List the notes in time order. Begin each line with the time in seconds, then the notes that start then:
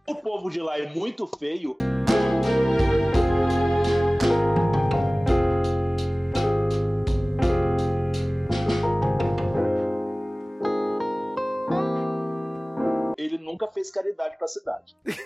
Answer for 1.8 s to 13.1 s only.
Already playing: C2 C3 A#3 C4 F4 G4 C5
2.07 C2 C3 A#3 C4 E4 G#4 C5 G5, snare, clap, closed hi-hat
2.43 E4 G4 A#4, snare, closed hi-hat
2.79 G1, kick, closed hi-hat
3.12 F1 C4 F4 G#4, kick, closed hi-hat
3.50 closed hi-hat
3.84 snare, closed hi-hat
4.20 G#1 C4 F4 G#4, snare, clap
4.30 A#4
4.56 G#5, high tom
4.73 G5, mid tom
4.91 G1 F5, mid tom
5.26 F1 C4 F4 G#4, kick, closed hi-hat
5.64 closed hi-hat
5.98 closed hi-hat
6.34 G#1 C4 F4 G4, cross-stick, closed hi-hat
6.44 G#4
6.70 cross-stick, closed hi-hat
7.07 G1, kick, closed hi-hat
7.39 C4 F4, kick, closed hi-hat
7.43 F1 G4
7.49 G#4
7.78 closed hi-hat
8.14 cross-stick, closed hi-hat
8.49 G#1 C4 F4, snare
8.66 G#4, snare
8.83 F4 A#4 A#5
9.01 G4 C5 G#5, mid tom
9.19 G1 F4 A#4 F5, mid tom
9.38 G4 C5, floor tom
9.54 G#3 C4 D#4 F4 B4
9.64 C5
10.60 G#3 C4 D#4 F4
10.65 G#4 A#4
11.00 A#4
11.37 C5
11.68 E3 A#3 C4 E4 G4
11.72 C5
12.77 A#3 C4 D#4 G4 C5
12.85 E4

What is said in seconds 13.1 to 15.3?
ele nunca fez caridade pra cidade.